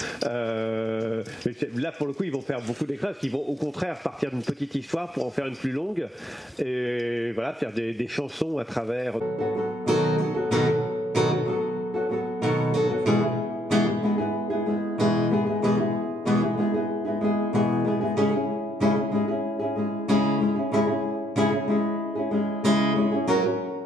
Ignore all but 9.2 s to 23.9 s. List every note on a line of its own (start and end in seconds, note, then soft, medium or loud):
9.20 9.41 F#3 soft
9.20 9.40 B3 soft
9.20 9.39 F#4 soft
9.20 9.37 A4 medium
9.38 9.54 F#3 soft
9.38 9.55 B3 medium
9.38 9.56 F#4 medium
9.38 9.55 A4 medium
9.55 9.86 F#3 medium
9.55 9.87 B3 medium
9.55 9.87 F#4 medium
9.55 9.87 A4 medium
9.86 10.19 B2 medium
9.86 10.20 D#3 medium
9.86 10.17 F#3 medium
9.86 10.18 B3 medium
9.86 10.20 F#4 loud
9.86 10.20 A4 loud
10.18 10.35 F#3 medium
10.18 10.36 B3 medium
10.18 10.35 F#4 medium
10.18 10.33 A4 medium
10.34 10.51 F#3 soft
10.34 10.51 B3 soft
10.34 10.52 F#4 medium
10.34 10.51 A4 medium
10.51 10.67 B2 medium
10.51 10.68 D#3 medium
10.51 10.68 F#3 medium
10.51 10.68 B3 medium
10.51 10.66 F#4 medium
10.51 10.65 A4 medium
10.66 11.14 F#3 soft
10.66 11.15 B3 soft
10.66 11.15 F#4 soft
10.66 11.15 A4 medium
11.15 11.31 B2 medium
11.15 11.32 D#3 medium
11.15 11.32 F#3 medium
11.15 11.31 B3 medium
11.15 11.30 F#4 medium
11.15 11.29 A4 medium
11.30 11.45 F#3 soft
11.30 11.46 B3 soft
11.30 11.47 F#4 medium
11.30 11.47 A4 medium
11.46 11.95 F#3 medium
11.46 11.95 B3 medium
11.46 11.94 F#4 medium
11.46 11.93 A4 medium
11.94 12.08 F#3 soft
11.94 12.10 B3 medium
11.94 12.11 F#4 medium
11.94 12.11 A4 medium
12.10 12.41 F#3 medium
12.10 12.42 B3 medium
12.10 12.42 F#4 medium
12.10 12.43 A4 medium
12.42 12.75 B2 medium
12.42 12.75 D#3 medium
12.42 12.72 F#3 medium
12.42 12.74 B3 medium
12.42 12.75 F#4 medium
12.42 12.76 A4 loud
12.74 12.90 F#3 medium
12.74 12.91 B3 medium
12.74 12.90 F#4 medium
12.74 12.88 A4 medium
12.89 13.06 F#3 soft
12.89 13.06 B3 soft
12.89 13.07 F#4 medium
12.89 13.06 A4 medium
13.06 13.22 B2 medium
13.06 13.23 E3 medium
13.06 13.23 G#3 medium
13.06 13.23 B3 medium
13.06 13.22 E4 medium
13.06 13.20 G#4 loud
13.21 13.70 G#3 soft
13.21 13.70 B3 soft
13.21 13.71 E4 medium
13.21 13.70 G#4 medium
13.70 13.86 B2 medium
13.70 13.87 E3 medium
13.70 13.87 G#3 medium
13.70 13.87 B3 loud
13.70 13.86 E4 loud
13.70 13.85 G#4 loud
13.86 14.01 G#3 soft
13.86 14.02 B3 soft
13.86 14.03 E4 soft
13.86 14.03 G#4 medium
14.02 14.19 G#3 medium
14.02 14.19 B3 medium
14.02 14.18 E4 medium
14.02 14.17 G#4 medium
14.18 14.52 G#3 soft
14.18 14.51 B3 soft
14.18 14.50 E4 medium
14.18 14.49 G#4 medium
14.50 14.65 G#3 soft
14.50 14.66 B3 medium
14.50 14.67 E4 medium
14.50 14.66 G#4 medium
14.66 14.98 G#3 medium
14.66 14.99 B3 medium
14.66 14.99 E4 medium
14.66 14.99 G#4 medium
14.98 15.30 B2 medium
14.98 15.31 E3 medium
14.98 15.29 G#3 medium
14.98 15.30 B3 medium
14.98 15.31 E4 medium
14.98 15.32 G#4 medium
15.30 15.46 G#3 medium
15.30 15.47 B3 medium
15.30 15.46 E4 medium
15.30 15.45 G#4 medium
15.46 15.62 G#3 soft
15.46 15.63 B3 soft
15.46 15.63 E4 soft
15.46 15.63 G#4 medium
15.62 15.78 B2 medium
15.62 15.79 E3 medium
15.62 15.79 G#3 loud
15.62 15.79 B3 medium
15.62 15.78 E4 loud
15.62 15.77 G#4 medium
15.78 16.25 G#3 soft
15.78 16.26 B3 soft
15.78 16.26 E4 medium
15.78 16.26 G#4 medium
16.25 16.42 B2 medium
16.25 16.42 E3 medium
16.25 16.42 G#3 medium
16.25 16.43 B3 medium
16.25 16.42 E4 medium
16.25 16.40 G#4 medium
16.42 16.56 G#3 soft
16.42 16.58 B3 soft
16.42 16.59 E4 soft
16.42 16.58 G#4 medium
16.58 16.74 G#3 medium
16.58 16.74 B3 medium
16.58 16.74 E4 medium
16.58 16.72 G#4 medium
16.74 17.07 G#3 soft
16.74 17.06 B3 soft
16.74 17.05 E4 soft
16.74 17.04 G#4 medium
17.05 17.20 G#3 soft
17.05 17.21 B3 medium
17.05 17.22 E4 medium
17.05 17.21 G#4 medium
17.21 17.53 G#3 medium
17.21 17.54 B3 medium
17.21 17.54 E4 medium
17.21 17.54 G#4 medium
17.53 17.85 B2 medium
17.53 17.86 E3 medium
17.53 17.83 G#3 medium
17.53 17.85 B3 medium
17.53 17.86 E4 medium
17.53 17.87 G#4 loud
17.85 18.01 G#3 medium
17.85 18.02 B3 medium
17.85 18.01 E4 medium
17.85 18.00 G#4 medium
18.01 18.16 G#3 soft
18.01 18.17 B3 soft
18.01 18.17 E4 soft
18.01 18.17 G#4 medium
18.17 18.33 C#3 medium
18.17 18.33 G#3 medium
18.17 18.34 C#4 medium
18.17 18.33 E4 medium
18.17 18.31 G#4 loud
18.32 18.80 C#4 soft
18.32 18.81 E4 medium
18.32 18.81 G#4 medium
18.80 18.97 C#3 medium
18.80 18.97 G#3 medium
18.80 18.98 C#4 medium
18.80 18.97 E4 loud
18.80 18.95 G#4 loud
18.96 19.12 C#4 soft
18.96 19.13 E4 soft
18.96 19.13 G#4 soft
19.11 19.28 G#3 medium
19.11 19.29 C#4 medium
19.11 19.28 E4 medium
19.11 19.27 G#4 medium
19.28 19.62 C#4 soft
19.28 19.60 E4 soft
19.28 19.58 G#4 medium
19.59 19.76 C#4 soft
19.59 19.77 E4 medium
19.59 19.76 G#4 medium
19.76 20.08 G#3 medium
19.76 20.08 C#4 medium
19.76 20.09 E4 medium
19.76 20.09 G#4 medium
20.08 20.41 C#3 medium
20.08 20.39 G#3 medium
20.08 20.40 C#4 medium
20.08 20.41 E4 medium
20.08 20.42 G#4 loud
20.40 20.56 G#3 medium
20.40 20.57 C#4 medium
20.40 20.56 E4 medium
20.40 20.54 G#4 medium
20.56 20.72 C#4 soft
20.56 20.72 E4 soft
20.56 20.72 G#4 medium
20.72 20.88 C#3 medium
20.72 20.89 G#3 medium
20.72 20.89 C#4 loud
20.72 20.88 E4 loud
20.72 20.86 G#4 loud
20.87 21.36 C#4 soft
20.87 21.36 E4 medium
20.87 21.36 G#4 medium
21.36 21.52 C#3 medium
21.36 21.53 G#3 medium
21.36 21.53 C#4 loud
21.36 21.52 E4 medium
21.36 21.51 G#4 loud
21.52 21.68 C#4 soft
21.52 21.69 E4 soft
21.52 21.68 G#4 medium
21.68 22.16 G#3 medium
21.68 22.17 C#4 medium
21.68 22.16 E4 medium
21.68 22.14 G#4 medium
22.15 22.31 C#4 soft
22.15 22.32 E4 medium
22.15 22.32 G#4 medium
22.31 22.63 G#3 medium
22.31 22.64 C#4 medium
22.31 22.65 E4 medium
22.31 22.65 G#4 medium
22.64 22.96 C#3 medium
22.64 22.94 G#3 loud
22.64 22.96 C#4 medium
22.64 22.97 E4 medium
22.64 22.97 G#4 loud
22.96 23.12 G#3 medium
22.96 23.12 C#4 medium
22.96 23.12 E4 medium
22.96 23.11 G#4 medium
23.12 23.27 C#4 medium
23.12 23.29 E4 medium
23.12 23.28 G#4 medium
23.27 23.44 F#3 loud
23.27 23.44 C#4 medium
23.27 23.44 F#4 medium
23.27 23.42 A#4 loud
23.43 23.85 C#4 soft
23.43 23.85 F#4 medium
23.43 23.85 A#4 medium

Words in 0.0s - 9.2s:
Euh, mais là, pour le coup, ils vont faire beaucoup parce qu'ils vont au contraire partir d'une petite histoire pour en faire une plus longue et voilà, faire des, chansons à travers.